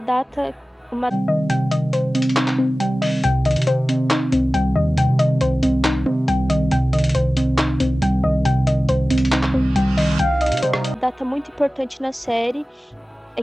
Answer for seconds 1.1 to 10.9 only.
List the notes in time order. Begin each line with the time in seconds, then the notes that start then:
Already playing: C3 D#3 G3 C4 D#4 C5 D#5 G5
1.28 D#3 D#5
1.50 C3 G5, closed hi-hat
1.71 D#3 D#5, closed hi-hat
1.93 C5, closed hi-hat
2.15 C4, closed hi-hat
2.22 closed hi-hat
2.29 closed hi-hat
2.36 D#4, clap, closed hi-hat
2.48 clap
2.58 C4
2.80 G3 G5, closed hi-hat
3.02 D#3 D#5, open hi-hat
3.24 C2 C3 G5, closed hi-hat
3.45 D#3 D#5, closed hi-hat
3.51 closed hi-hat
3.56 C3, closed hi-hat
3.62 closed hi-hat
3.67 C3 C5, closed hi-hat
3.89 C4, closed hi-hat
4.10 D#4, clap, closed hi-hat
4.32 C2 C4, closed hi-hat
4.54 C2 G3 G5, closed hi-hat
4.76 D#2 D#3 D#5
4.98 C3 G5, closed hi-hat
5.08 C3
5.19 D#3 D#5, closed hi-hat
5.41 C2 C5, closed hi-hat
5.63 C2 C4, closed hi-hat
5.84 D#4, clap, closed hi-hat
6.06 C3 C4
6.28 C2 G3 G5, closed hi-hat
6.50 D#3 D#5, closed hi-hat
6.71 C2 C3 G5, closed hi-hat
6.93 D#3 D#5, closed hi-hat
6.98 closed hi-hat
7.04 closed hi-hat
7.09 closed hi-hat
7.15 C2 C5, closed hi-hat
7.37 C4, closed hi-hat
7.58 D#4, clap, closed hi-hat
7.80 C2 C4, closed hi-hat
8.02 C2 G3 G5, closed hi-hat
8.23 C2 D#3 D#5
8.45 C3 G5, closed hi-hat
8.67 D#3 D#5, closed hi-hat
8.89 C2 C5, closed hi-hat
9.10 C2 C4, closed hi-hat
9.18 closed hi-hat
9.25 closed hi-hat
9.32 D#4, clap, closed hi-hat, reverse cymbal
9.43 clap
9.54 C2 C4
9.76 C2 G3 G5, closed hi-hat
9.97 D#3 D#5, open hi-hat
10.19 C2 C3 G3 D#4 F5 G5, closed hi-hat
10.41 D#5, closed hi-hat
10.46 closed hi-hat
10.52 C3, closed hi-hat
10.57 closed hi-hat
10.63 C3 C5, closed hi-hat
10.73 cross-stick
10.84 closed hi-hat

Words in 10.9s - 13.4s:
data muito importante na série, é